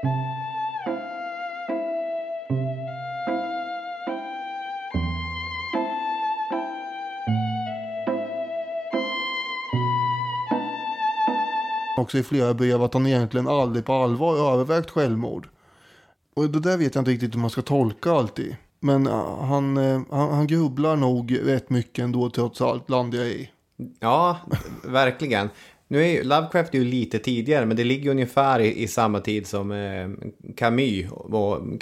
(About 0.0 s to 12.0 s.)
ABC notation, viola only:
X:1
M:3/4
L:1/8
Q:1/4=76
K:Am
V:1 name="Viola"
z2 C2 C2 | z2 C2 C2 | z2 C2 C2 | [K:Ador] z2 C2 C2 |
z2 B,2 B,2 |]